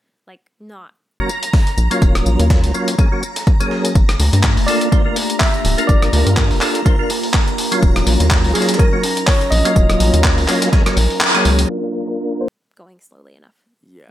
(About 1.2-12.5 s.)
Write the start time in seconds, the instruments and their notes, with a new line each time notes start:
Already playing: string machine A#5
1.20 tonewheel organ F#3 A#3 C#4 F#4
1.29 tambourine
1.43 closed hi-hat
1.53 kick, snare, open hi-hat
1.67 closed hi-hat
1.78 analog synth bass A#1, tambourine
1.90 tonewheel organ F#3 A#3 C#4 F4, closed hi-hat
2.02 analog synth bass D#1, kick, tambourine
2.15 cross-stick, closed hi-hat
2.26 analog synth bass A#1, tambourine
2.39 analog synth bass D#2, closed hi-hat
2.50 kick, snare, tambourine
2.64 analog synth bass C#2, snare, closed hi-hat
2.74 tonewheel organ F#3 A#3 C#4 F4, tambourine
2.88 closed hi-hat
2.98 tonewheel organ F#3 A#3 C#4 G#4, kick, tambourine
3.12 tonewheel organ F#3 A#3 C#4 F#4
3.23 tambourine
3.36 snare, closed hi-hat
3.47 kick, tambourine
3.60 tonewheel organ F#3 A#3 C#4 G#4, closed hi-hat, tambourine
3.71 snare
3.85 closed hi-hat, tambourine
3.95 analog synth bass G1, ambient pad A3 A#3 D4 F4 G4, string machine A#5, kick, tambourine
4.09 cross-stick, snare, closed hi-hat
4.20 analog synth bass D2, open hi-hat, tambourine
4.33 analog synth bass G2, snare, closed hi-hat
4.43 kick, snare, clap, tambourine
4.57 analog synth bass F1, snare, open hi-hat
4.67 tonewheel organ A#3 D4 F4 A4, tine electric piano D5, open hi-hat, tambourine
4.81 closed hi-hat
4.92 tonewheel organ A#3 D4 F4 C5, kick, tambourine
5.05 tonewheel organ A#3 D4 F4 A#4
5.16 open hi-hat, tambourine
5.30 closed hi-hat
5.39 tine electric piano E5, kick, snare, clap, open hi-hat
5.54 closed hi-hat
5.65 analog synth bass D1, open hi-hat, tambourine
5.78 tonewheel organ A#3 D4 F4 A#4, closed hi-hat
5.87 analog synth bass G1, ambient pad A#4, tine electric piano D5, kick, tambourine
6.02 cross-stick, closed hi-hat
6.13 analog synth bass D2, open hi-hat, tambourine
6.25 analog synth bass G2, tine electric piano A#4, closed hi-hat
6.37 kick, snare, clap, tambourine
6.51 analog synth bass F1, snare, open hi-hat
6.61 tonewheel organ A#3 D4 F4 A4, clap, open hi-hat, tambourine
6.75 closed hi-hat
6.85 tonewheel organ A#3 D4 F4 C5, kick, tambourine
6.99 tonewheel organ A#3 D4 F4 A#4
7.10 open hi-hat, tambourine
7.23 open hi-hat
7.34 kick, snare, clap, tambourine
7.48 closed hi-hat
7.58 open hi-hat, tambourine
7.71 tonewheel organ F#3 A#3 C#4 F4, closed hi-hat
7.82 analog synth bass D#1, ambient pad F#3 C#4 D#4, kick, tambourine
7.96 cross-stick, snare, closed hi-hat
8.07 analog synth bass A#1, open hi-hat, tambourine
8.20 analog synth bass D#2, snare, closed hi-hat
8.30 kick, snare, clap, tambourine
8.44 analog synth bass C#2, snare, open hi-hat
8.54 tonewheel organ F#3 A#3 C#4 F4, tine electric piano G#4, open hi-hat, tambourine
8.62 snare, tambourine
8.69 snare, closed hi-hat, tambourine
8.74 snare, tambourine
8.78 tonewheel organ F#3 A#3 C#4 G#4, tine electric piano A#4, kick, tambourine
8.92 tonewheel organ F#3 A#3 C#4 F#4
9.03 open hi-hat, tambourine
9.17 closed hi-hat
9.26 tine electric piano C#5, kick, snare, clap, open hi-hat
9.41 closed hi-hat
9.51 analog synth bass A#1, tine electric piano D#5, open hi-hat, tambourine
9.65 tonewheel organ F#3 A#3 C#4 F4, closed hi-hat
9.76 analog synth bass D#1, kick, tambourine
9.90 cross-stick, closed hi-hat
10.00 analog synth bass A#1, open hi-hat, tambourine
10.14 analog synth bass D#2, closed hi-hat
10.24 kick, snare, clap, tambourine
10.38 analog synth bass C#2, snare, open hi-hat
10.48 tonewheel organ F#3 A#3 C#4 F4, snare, clap, open hi-hat, tambourine
10.62 snare, closed hi-hat, tambourine
10.72 tonewheel organ F#3 A#3 C#4 G#4, kick, snare, tambourine
10.86 tonewheel organ F#3 A#3 C#4 F#4, cross-stick, snare, closed hi-hat, tambourine
10.97 analog synth bass A#1, open hi-hat, tambourine
11.10 open hi-hat
11.21 snare, clap, open hi-hat
11.34 tonewheel organ F#3 A#3 C#4 G#4, closed hi-hat
11.45 analog synth bass C#2, open hi-hat, tambourine
11.59 closed hi-hat, open hi-hat
11.69 tonewheel organ A#3 D4 F4 A#4, ambient pad A#3 D4 F4 G4 A#4, string machine A#5, crash
11.83 closed hi-hat
12.07 closed hi-hat
12.31 closed hi-hat
12.41 tine electric piano C5